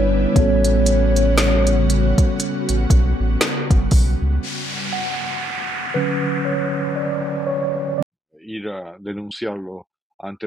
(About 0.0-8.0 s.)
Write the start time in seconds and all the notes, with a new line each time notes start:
Already playing: G1 D3 G3 B3 D4 E4 B4 C#5
0.33 A1 C#3 G3 B3 C#4 F#4, kick, closed hi-hat
0.38 F#4 A4
0.64 closed hi-hat
0.86 closed hi-hat
1.16 closed hi-hat
1.38 snare, closed hi-hat
1.67 closed hi-hat
1.90 closed hi-hat
2.18 kick, closed hi-hat
2.40 closed hi-hat
2.69 A1, closed hi-hat
2.90 B1, kick, closed hi-hat
3.20 A1
3.41 snare
3.70 G1, kick, closed hi-hat
3.91 B1, kick, open hi-hat
4.22 C#2
4.43 downlifter
4.93 F#5
5.94 D3 F#3 C#4 B4
6.45 C#5
6.96 D5
7.47 C#5
7.98 D3 F#3 D5